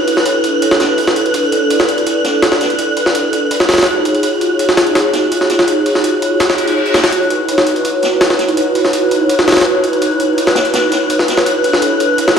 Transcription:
Already playing: analog synth pad D4 E4 A4 B4 C#5, synth texture F#6
0.07 closed hi-hat, open hi-hat
0.17 snare
0.26 closed hi-hat
0.44 closed hi-hat
0.62 closed hi-hat
0.71 snare
0.80 snare, closed hi-hat
0.97 closed hi-hat, open hi-hat
1.07 snare
1.16 closed hi-hat
1.26 closed hi-hat
1.34 analog synth pad D5, closed hi-hat
1.43 closed hi-hat
1.52 closed hi-hat
1.70 closed hi-hat
1.80 snare
1.88 closed hi-hat
1.97 closed hi-hat
2.06 closed hi-hat
2.24 snare, closed hi-hat
2.42 snare, closed hi-hat
2.52 snare
2.61 snare, closed hi-hat
2.70 closed hi-hat
2.78 closed hi-hat
2.97 closed hi-hat, open hi-hat
3.06 snare
3.15 closed hi-hat
3.33 closed hi-hat
3.51 analog synth pad D#4 F4 F#4 G#4 C#5, closed hi-hat
3.60 snare
3.69 snare, closed hi-hat
3.74 snare, closed hi-hat
3.78 snare, closed hi-hat
3.83 snare, closed hi-hat
3.87 closed hi-hat
4.05 closed hi-hat
4.15 closed hi-hat
4.23 closed hi-hat
4.33 closed hi-hat
4.41 closed hi-hat
4.59 closed hi-hat
4.69 snare
4.77 snare, closed hi-hat
4.87 closed hi-hat
4.95 snare, closed hi-hat
5.13 snare, closed hi-hat
5.32 closed hi-hat
5.41 snare
5.49 snare, closed hi-hat
5.59 snare
5.67 closed hi-hat
5.86 closed hi-hat, open hi-hat
5.95 snare
6.04 closed hi-hat
6.22 closed hi-hat
6.40 snare, closed hi-hat, reverse cymbal
6.49 snare, closed hi-hat
6.58 closed hi-hat
6.67 closed hi-hat
6.76 closed hi-hat
6.86 closed hi-hat
6.94 snare, closed hi-hat
7.04 snare, closed hi-hat
7.12 analog synth pad D#4 E4 B4, synth texture F#6, closed hi-hat
7.22 closed hi-hat
7.30 closed hi-hat
7.48 closed hi-hat
7.58 snare, closed hi-hat
7.67 closed hi-hat
7.76 closed hi-hat
7.85 closed hi-hat
8.02 snare, closed hi-hat
8.21 snare, closed hi-hat
8.30 snare
8.39 snare, closed hi-hat
8.48 closed hi-hat
8.57 closed hi-hat
8.75 closed hi-hat, open hi-hat
8.85 snare
8.93 closed hi-hat
9.11 closed hi-hat
9.29 closed hi-hat
9.39 snare
9.48 snare, closed hi-hat
9.52 snare, closed hi-hat
9.57 snare, closed hi-hat
9.61 snare, closed hi-hat
9.66 closed hi-hat
9.84 closed hi-hat
9.93 closed hi-hat
10.02 closed hi-hat
10.11 closed hi-hat
10.20 closed hi-hat
10.38 closed hi-hat
10.47 snare, closed hi-hat
10.55 snare, closed hi-hat
10.65 closed hi-hat
10.74 snare, closed hi-hat
10.91 snare, closed hi-hat
11.10 closed hi-hat
11.19 snare
11.28 snare, closed hi-hat
11.37 snare
11.46 analog synth pad D4 E4 A4, closed hi-hat
11.64 closed hi-hat, open hi-hat
11.73 snare
11.82 closed hi-hat
12.00 closed hi-hat
12.18 closed hi-hat
12.28 snare

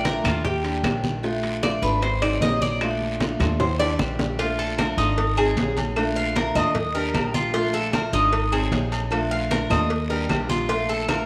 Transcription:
Already playing: upright bass A#1
0.05 steel-string acoustic guitar F3 A3 D4 F4, cuban tres A#4, high bongo, high conga, high timbale, low timbale, short guiro
0.24 upright bass D#2, steel-string acoustic guitar A3 D4 F4, cuban tres F4, high conga, low conga, high timbale, short guiro, claves
0.44 cuban tres G4, muted steel-string acoustic guitar stroke, high bongo, high conga, low conga, long guiro
0.64 steel-string acoustic guitar G3 D4 G4, high bongo, high conga, high timbale
0.83 upright bass A#1, steel-string acoustic guitar D#3 G3 D4 G4, high bongo, low bongo, high conga, high timbale, low timbale, short guiro, claves
1.04 high bongo, high conga, short guiro
1.23 steel-string acoustic guitar F3 A3 D4 F4, high bongo, high conga, long guiro
1.43 high bongo, high conga, high timbale
1.63 steel-string acoustic guitar F3 A3 D4 F4, cuban tres D5, high bongo, high conga, high timbale, low timbale, short guiro, claves
1.82 upright bass G#1, steel-string acoustic guitar A3 D4 F4, cuban tres B4, short guiro
2.02 cuban tres C5, muted steel-string acoustic guitar stroke, high bongo, high conga, high timbale, long guiro
2.22 steel-string acoustic guitar F#3 C4 D#4 G#4, cuban tres D5, high bongo, high conga, high timbale, claves
2.41 upright bass A#1, steel-string acoustic guitar F#3 C4 D#4 G#4, cuban tres D#5, high bongo, low bongo, high conga, low timbale, short guiro
2.61 cuban tres D5, high bongo, high conga, short guiro
2.81 steel-string acoustic guitar F3 A3 D4 F4, high bongo, high conga, high timbale, long guiro, claves
3.00 high bongo, high conga
3.20 steel-string acoustic guitar F3 A3 D4 F4, high bongo, high conga, high timbale, low timbale, short guiro
3.40 upright bass D#2, steel-string acoustic guitar A3 D4 F4, high bongo, high conga, low conga, high timbale, short guiro, claves
3.60 cuban tres C5, muted steel-string acoustic guitar stroke, high bongo, high conga, low conga, high timbale, long guiro
3.79 steel-string acoustic guitar G3 D4 G4, cuban tres D5, low bongo, high conga, high timbale
3.99 upright bass A#1, steel-string acoustic guitar D#3 G3 D4 G4, low bongo, high conga, short guiro, claves
4.19 low bongo, high conga, low timbale, short guiro
4.39 steel-string acoustic guitar F3 A3 D4 F4, cuban tres F4, cowbell, high conga, long guiro
4.59 cuban tres A4, high conga
4.78 steel-string acoustic guitar F3 A3 D4 F4, cuban tres A#4, cowbell, high conga, low timbale, low agogo, short guiro, claves
4.97 upright bass G#1, steel-string acoustic guitar A3 D4 F4, cuban tres D#4, short guiro
5.18 muted steel-string acoustic guitar stroke, cowbell, high conga, low agogo, long guiro
5.37 steel-string acoustic guitar F#3 C4 D#4 G#4, cuban tres G#4, cowbell, high conga, low agogo, claves
5.57 upright bass A#1, steel-string acoustic guitar F#3 C4 D#4 G#4, cowbell, high conga, low timbale, short guiro
5.77 cowbell, high conga, low agogo, short guiro
5.96 steel-string acoustic guitar F3 A3 D4 F4, cowbell, high conga, low agogo, long guiro, claves
6.16 cuban tres F5, high conga
6.36 steel-string acoustic guitar F3 A3 D4 F4, cuban tres A#4, cowbell, high conga, low timbale, low agogo, short guiro
6.55 upright bass D#2, steel-string acoustic guitar A3 D4 F4, cuban tres D#5, high conga, low conga, low agogo, short guiro, claves
6.75 muted steel-string acoustic guitar stroke, cowbell, high conga, low conga, long guiro
6.95 steel-string acoustic guitar G3 D4 G4, cuban tres A#4, high conga, low agogo
7.14 upright bass A#1, steel-string acoustic guitar D#3 G3 D4 G4, cowbell, high conga, low timbale, low agogo, short guiro, claves
7.34 cuban tres F4, high conga, short guiro
7.53 steel-string acoustic guitar F3 A3 D4 F4, cuban tres F4, cowbell, high conga, long guiro
7.74 cuban tres A4, high conga
7.93 steel-string acoustic guitar F3 A3 D4 F4, cuban tres A#4, cowbell, high conga, low timbale, low agogo, short guiro, claves
8.13 upright bass G#1, steel-string acoustic guitar A3 D4 F4, cuban tres D#4, high conga, short guiro
8.32 muted steel-string acoustic guitar stroke, cowbell, high conga, low agogo, long guiro
8.52 steel-string acoustic guitar F#3 C4 D#4 G#4, cuban tres G#4, cowbell, high conga, low agogo, claves
8.72 upright bass A#1, steel-string acoustic guitar F#3 C4 D#4 G#4, cowbell, high conga, low timbale, short guiro
8.92 cowbell, low agogo, short guiro
9.11 steel-string acoustic guitar F3 A3 D4 F4, cowbell, high conga, low agogo, long guiro, claves
9.31 cuban tres F5, high conga
9.50 steel-string acoustic guitar F3 A3 D4 F4, cuban tres A#4, cowbell, high conga, low timbale, low agogo, short guiro
9.70 upright bass D#2, steel-string acoustic guitar A3 D4 F4, cuban tres D#5, high conga, low conga, low agogo, short guiro, claves
9.90 muted steel-string acoustic guitar stroke, cowbell, long guiro
10.10 steel-string acoustic guitar G3 D4 G4, cuban tres A#4, high conga, low agogo
10.29 upright bass A#1, steel-string acoustic guitar D#3 G3 D4 G4, cowbell, high conga, low timbale, low agogo, short guiro, claves
10.49 cuban tres F4, high conga, short guiro
10.69 steel-string acoustic guitar F3 A3 D4 F4, cuban tres F4, cowbell, high conga, long guiro
10.89 cuban tres A4, high conga
11.08 steel-string acoustic guitar F3 A3 D4 F4, cuban tres A#4, cowbell, high conga, low timbale, low agogo, short guiro, claves

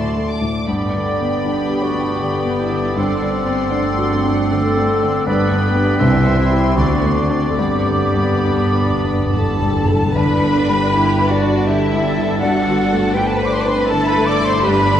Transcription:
Already playing: double bass section D2, cello section D2, grand piano D2 A2 A3 D4 A4, viola section F#3, bassoon A3, french horn section A3 D4, clarinet F#4, oboe D5, violin section D5 A5 C6
0.16 grand piano A3
0.29 violin section D6
0.41 grand piano A2
0.66 double bass section G1, grand piano G2, cello section G2, french horn section B3, bassoon B3, clarinet D5, oboe D5, violin section D5 G5 B5
0.94 grand piano D3
1.21 grand piano B3
1.44 viola section G3, grand piano D4
1.70 grand piano G4
1.82 viola section A3, clarinet F#4
1.94 grand piano D4
2.20 grand piano D3, viola section B3, clarinet G4
2.45 grand piano B3
2.59 viola section E4
2.69 grand piano D3
2.95 grand piano G2, timpani G2, french horn section C4 D4, bassoon C4, viola section D4, clarinet A4, violin section F#5 C6
3.20 grand piano D3
3.34 viola section B3
3.46 grand piano C4
3.72 viola section A3, grand piano D4
3.98 grand piano F#4
4.13 clarinet C4
4.26 grand piano D4
4.51 grand piano D3, clarinet A4
4.77 grand piano C4
5.03 grand piano D3
5.27 double bass section G1, grand piano G2, timpani G2, cello section G2, bassoon B3, french horn section B3, clarinet B4, oboe D5, violin section D5 G5 B5
5.50 grand piano B3
5.75 grand piano D4 G4
5.99 grand piano C2, double bass section C2, cello section C3, viola section G3, bassoon C4, french horn section C4 E4, oboe E5, violin section E5 C6
6.27 grand piano C4
6.37 clarinet E4
6.51 grand piano E4 G4
6.75 grand piano D2, double bass section D2, cello section D3, viola section B3, french horn section D4, clarinet F#4, oboe D5, violin section D5
7.04 grand piano A3
7.16 viola section A3
7.30 grand piano D4 C5
7.51 clarinet A4
7.56 double bass section G1, timpani G2, cello section G2, grand piano G2, viola section B3, bassoon B3, clarinet G4, violin section B5
7.66 timpani G2
7.74 timpani G2
7.82 timpani G2
7.86 grand piano D3
7.99 timpani G2
8.06 timpani G2
8.14 timpani G2, grand piano G3
8.33 timpani G2
8.42 timpani G2, french horn section B3, grand piano D4
8.50 timpani G2
8.58 timpani G2
8.67 timpani G2
8.72 timpani G2, grand piano B4
8.84 timpani G2
8.93 timpani G2
9.02 timpani G2, grand piano D4
9.10 timpani G2
9.19 timpani G2
9.27 timpani G2
9.31 grand piano D3, viola section A4, flute A5, violin section A5
9.36 timpani G2
9.46 timpani G2
9.53 timpani G2
9.62 timpani G2, grand piano G3
9.69 timpani G2
9.78 timpani G2
9.85 timpani G2
9.90 timpani G2, grand piano D3
10.02 timpani G2
10.15 double bass section G1, timpani G2, grand piano G2, violin section D4 B5, viola section B4, cello section B4, flute B5
10.42 grand piano D3
10.54 cello section D4
10.68 grand piano G3
10.92 grand piano D4, cello section E4, violin section G4
11.19 grand piano B4
11.29 viola section D4, cello section F#4, violin section F#4 D5, flute D5
11.44 grand piano D4
11.67 grand piano D3, violin section E4 E5, viola section E4, cello section G4, flute E5
11.92 grand piano G3
12.04 violin section D4, cello section A4
12.19 grand piano D3
12.39 grand piano G2, violin section D4 F#5, viola section F#4, flute F#5
12.67 grand piano D3
12.93 grand piano A3
13.14 violin section C4 G5, grand piano D4, viola section G4, cello section B4, flute G5
13.27 viola section A4, flute A5, violin section A5
13.38 viola section B4, flute B5, violin section B5
13.42 grand piano C5, flute D6
13.47 viola section D5, violin section D6
13.53 viola section C5, flute C6, violin section C6
13.61 viola section D5, flute D6, violin section D6
13.66 grand piano D4, viola section C5, flute C6, violin section C6
13.78 viola section B4, flute B5, violin section B5
13.88 grand piano D3, violin section E4 A5, viola section A4, cello section A4, flute A5
14.07 viola section B4, flute B5, violin section B5
14.17 grand piano A3
14.26 viola section D5, flute D6, violin section D6
14.41 grand piano D3
14.45 viola section C5, flute C6, violin section C6
14.64 double bass section G1, grand piano G2, violin section D4 B5, cello section G4, viola section B4, flute B5
14.93 grand piano D3

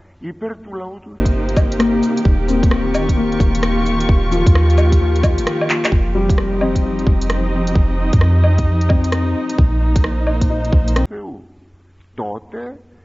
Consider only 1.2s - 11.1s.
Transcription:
Already playing: 808-style bass G1, string section C3 A#3 D#4 G4 C5
1.25 kick, closed hi-hat
1.49 closed hi-hat
1.56 kick, cabasa, low woodblock
1.72 closed hi-hat
1.79 felt piano A#3, cross-stick, closed hi-hat
2.03 cabasa
2.17 closed hi-hat
2.25 808-style bass D#1, string section D#3, kick
2.48 felt piano C4, cabasa
2.63 string section C#6, kick, closed hi-hat
2.70 string section F4, cross-stick
2.95 cabasa, low woodblock
3.09 kick, closed hi-hat
3.17 felt piano A#3
3.32 closed hi-hat
3.40 808-style bass D#1, kick, cabasa
3.55 closed hi-hat
3.63 cross-stick, closed hi-hat
3.86 cabasa
4.01 closed hi-hat
4.09 808-style bass D#1, kick
4.31 felt piano F3, cabasa
4.46 808-style bass D#2, kick, closed hi-hat
4.55 cross-stick
4.70 closed hi-hat, cabasa
4.78 cabasa, low woodblock
4.92 kick, closed hi-hat
5.16 closed hi-hat
5.23 kick, cabasa, low woodblock
5.38 808-style bass G1, closed hi-hat
5.47 cross-stick, closed hi-hat
5.61 low woodblock
5.70 clap, cabasa
5.85 clap, closed hi-hat, low woodblock
5.92 808-style bass F1, string section F3, kick
6.13 felt piano G3, string section C4
6.30 kick, closed hi-hat
6.38 cross-stick
6.48 string section D#4
6.56 string section D#5
6.61 felt piano C4, low woodblock
6.75 kick, closed hi-hat
6.99 closed hi-hat
7.06 808-style bass F1, kick
7.21 closed hi-hat
7.30 cross-stick, closed hi-hat
7.67 closed hi-hat
7.75 808-style bass F1, kick
8.13 808-style bass F2, kick, closed hi-hat
8.21 cross-stick
8.44 low woodblock
8.58 kick, closed hi-hat
8.81 closed hi-hat
8.89 felt piano C4, kick, low woodblock
9.04 closed hi-hat
9.12 cross-stick, closed hi-hat
9.49 closed hi-hat
9.58 808-style bass A#1, string section A#2, kick
9.81 string section A#3
9.96 kick, closed hi-hat
10.02 string section C5, cross-stick
10.27 low woodblock
10.41 kick, closed hi-hat
10.49 felt piano D#4
10.65 closed hi-hat
10.73 808-style bass A#1, kick
10.88 closed hi-hat
10.96 felt piano C4, cross-stick, closed hi-hat

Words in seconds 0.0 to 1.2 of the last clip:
υπέρ του λαού του